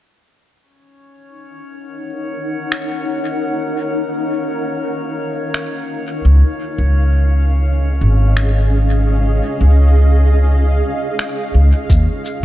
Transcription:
0.60 C#4 D#4 C#5
0.78 F5
0.96 A#4
1.11 F#5
2.72 finger snap
5.54 finger snap
6.25 C#2 C#4
6.44 D#5
6.54 G#4
6.78 C#2
8.01 G#1
8.37 finger snap
9.61 C#2
11.19 finger snap
11.54 C#2
11.90 D#2 D#4, kick, shaker
11.99 A#4
12.25 shaker

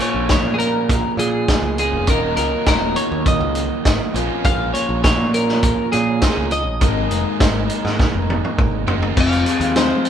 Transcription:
Already playing: A#2 F3 A#3 C#4 F4
0.00 C#5, closed hi-hat
0.14 A#1
0.29 C#5, kick, snare, closed hi-hat
0.45 A#2
0.54 G#4
0.59 A#4, closed hi-hat
0.89 A#1, kick, closed hi-hat
1.17 A#2 G#4, closed hi-hat
1.48 kick, snare, closed hi-hat
1.62 C#2
1.78 A#2 F3 A#3 C#4 F4 G#4, closed hi-hat
1.92 F1
2.07 D#1 D#2 A#2 D#3 F#3 A#3 D#4 A#4, kick, closed hi-hat
2.37 C#2 A#4, closed hi-hat
2.66 D#1 A#4, kick, snare, closed hi-hat
2.96 C#5, closed hi-hat
3.12 D#2
3.26 D#5, kick, closed hi-hat
3.40 C#2
3.55 closed hi-hat
3.85 G#1, kick, snare, closed hi-hat
4.14 A#1 A#2 F3 A#3 C#4 F4, closed hi-hat
4.43 A#1 F4 C#5 F5 G#5 A#5, kick, closed hi-hat
4.74 C#5, closed hi-hat
4.89 A#1
5.04 C#5, kick, snare, closed hi-hat
5.18 A#2
5.34 A#4, closed hi-hat
5.48 snare
5.63 A#1, kick, closed hi-hat
5.92 A#2 G#4, closed hi-hat
6.22 A#2 F3 A#3 C#4, kick, snare, closed hi-hat
6.26 F4
6.38 C#2
6.51 D#5, closed hi-hat
6.66 A#1
6.80 G#1 G#2 D#3 G#3 A#3 D#4 A#4 G#5 A#5, kick, closed hi-hat
7.11 F1, closed hi-hat
7.40 G#1, kick, snare, closed hi-hat
7.69 closed hi-hat
7.85 G#2, snare
8.00 kick, snare
8.13 F1
8.30 high tom
8.45 high tom
8.58 G#1, kick, mid tom
8.87 F#1 G#2 D#3 G#3 A#3 D#4, floor tom
9.02 floor tom
9.15 F1 F2 C3 F3 G#3 C4 F4 C5 G#5 C6, kick, crash
9.21 F5
9.32 closed hi-hat
9.46 F3 G#3 C4 F4, closed hi-hat
9.60 D#2 F3 G#3 C4 F4, closed hi-hat
9.75 F2 C3 F3 G#3 C4 F4 C5, snare, closed hi-hat
10.04 F3 G#3 C4, closed hi-hat

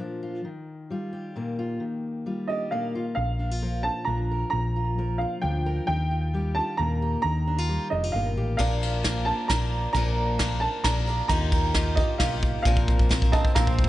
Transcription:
Already playing: A#2 F4 A#4
0.00 F3 D4
0.23 F4
0.44 D#3
0.90 G3 F4
1.13 G4
1.36 A#2 A#3
1.59 F4
1.80 D#3
2.26 G3 F4
2.48 G4 D#5
2.71 A#2 A#3 F5
2.95 F4
3.15 A#1 A#2 F5
3.39 D4
3.51 F4
3.62 F3 A#4
3.83 F4 A5
4.05 A#1 F3 D4 A#5
4.31 A#4
4.50 A#1 A#2 A#5
4.76 F4
4.98 F3 A#4
5.18 F4 F5
5.41 D2 F3 D4 G5
5.66 A#4
5.87 D#2 D#3 G5
6.11 F4
6.33 G3 G4
6.55 F4 A5
6.77 D#2 A#2 A#3 A#5
7.02 G4
7.22 D#2 D#3 A#5
7.47 D4
7.58 F4
7.69 G3 G4
7.90 F1 D4 D#5
8.04 F4
8.12 G1 A#2 A#3 F5
8.37 A1 G4
8.57 A#1 A#2 F3 A#3 D4 F4 A#4 D5 F5, kick, ride
8.82 ride
9.04 F3 A#3 D4 A#4, kick, snare, ride
9.25 A5
9.48 A#1 F3 A#3 D4 A#4 A#5, kick, snare, ride
9.93 A#1 A#2 F3 A#3 D4 A#4 A#5, kick, ride
10.39 F3 A#3 D4 A#4, kick, snare, ride
10.60 A5
10.84 A#1 F3 A#3 D4 A#4 A#5, kick, snare, ride
11.07 A#3 D4 A#4
11.28 D#2 D#3 A#3 D#4 F4 G4 A#5, kick, ride
11.52 kick, ride
11.74 D#3 A#3 F4 G4, kick, snare, ride
11.95 F4 G4 D#5, kick
12.00 A#3
12.18 B1 D#3 A#3 F4 F5, kick, snare, ride
12.23 G4
12.43 kick
12.62 A#1 A#2 F3 A#3 C5 F5, kick
12.67 A#3 C4 A#4
12.77 kick
12.88 kick
12.99 kick
13.09 F3 A#3 C4 A#4, kick, snare
13.22 kick
13.32 A#3 C4 A#4 D#5 A5, kick
13.45 kick
13.55 A#1 F3 A#3 C4 A#4 F5 A#5, kick, snare
13.67 kick
13.79 kick
13.84 kick

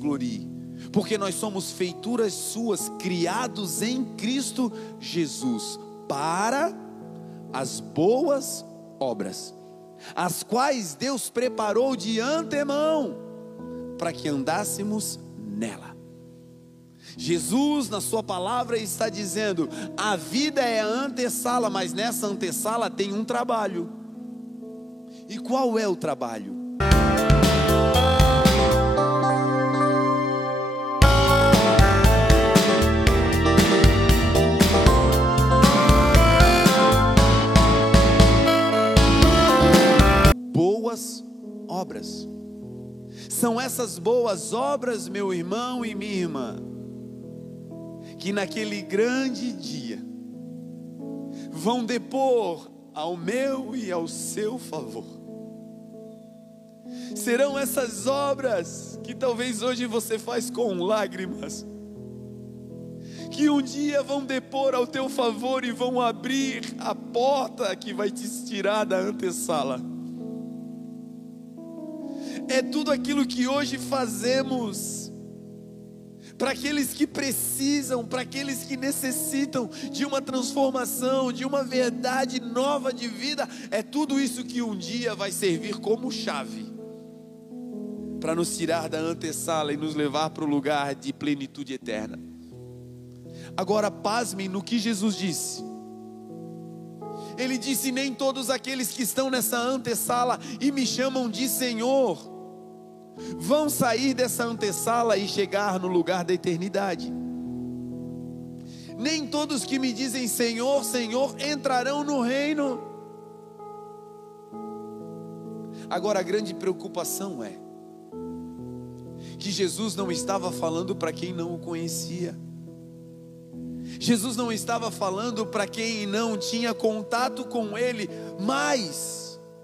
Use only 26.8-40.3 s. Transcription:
Already playing: G3 A#3 F4 G4 D5 E5
26.91 D2 D3 A3 E4 G4 C5 E5 A5, kick, closed hi-hat
27.17 A3, closed hi-hat
27.30 D3, kick
27.43 D2 A3, snare, closed hi-hat
27.68 D2 A3 E4 G4 C5, closed hi-hat
27.94 E2 C4, closed hi-hat
28.20 D2, kick, closed hi-hat
28.45 C2, snare, closed hi-hat
28.58 A3 E4 G4 C5
28.71 B1, closed hi-hat
28.96 C3 C4 D4 G4 D5 C6
29.22 C4 D4 G4 C5
29.30 D5
29.73 C4 D4 G4 C5
29.81 D5
31.01 A1 A2 A3 C#4 E4 G4 C#5 E5 A5 C#6, kick, crash
31.28 A1 C#4 C#6, closed hi-hat
31.40 A3 E4 G4 C#5
31.53 A3 A5, snare, clap, closed hi-hat
31.65 A3 E4 G4 C#5
31.79 G1 G3 G5, kick, closed hi-hat
32.04 A1 A3 A5, kick, closed hi-hat
32.30 A3 E4 G4 C#5, kick, closed hi-hat
32.56 snare, clap, closed hi-hat
32.68 A3 E4 G4 C#5
32.81 D#1, closed hi-hat
33.06 E1 E3 A#3 E4 G4 D5 A#5, kick, closed hi-hat
33.33 E1, closed hi-hat
33.45 A#3 E4 G4 D5
33.58 snare, clap, closed hi-hat
33.70 A#3 E4 G4 D5
33.84 G1, kick, closed hi-hat
34.09 kick, closed hi-hat
34.22 E1
34.35 E2 A#3 E4 G4 D5, closed hi-hat
34.61 E1, snare, clap, closed hi-hat
34.73 A#3 E4 G4 D5
34.86 C2 C3 A3 C4 F4 A4 C5 F5 C6, kick, closed hi-hat
35.12 closed hi-hat
35.38 C2, closed hi-hat
35.50 A3 C4 F4 C5
35.63 D4 D6, snare, clap, closed hi-hat
35.76 A3 C4 F4 C5
35.89 C2, kick, closed hi-hat
36.15 A1 E4 E6, kick, closed hi-hat
36.40 A3 C4 F4 G4 F6, kick, closed hi-hat
36.66 C4 C6, snare, clap, closed hi-hat
36.78 A3 C4 F4 C5
36.92 G#1, closed hi-hat
37.17 A1 A2 A3 C#4 E4 C#5 E5 C#6, kick, snare, crash
37.55 A1 A3 C#4 E4 C#5, kick, snare
37.93 A1 A3 C#4 E4 C#5, kick, snare
38.19 A1 A3 C#4 E4 C#5, kick, snare
38.46 E4
38.72 A3
38.96 A1 A3 C#4 E4 C#5, kick, snare, crash
39.22 D2 D3 F3 A3 D4 E4 F4 D5 E5 A5 E6, kick, crash
39.48 C4 C6, closed hi-hat
39.60 D2 A3 D4 E4 F4 E5
39.74 snare, clap, closed hi-hat, tambourine
39.99 C2 G3 G5, kick, closed hi-hat
40.24 D2 A3 D4 E4 F4 D5, kick, closed hi-hat

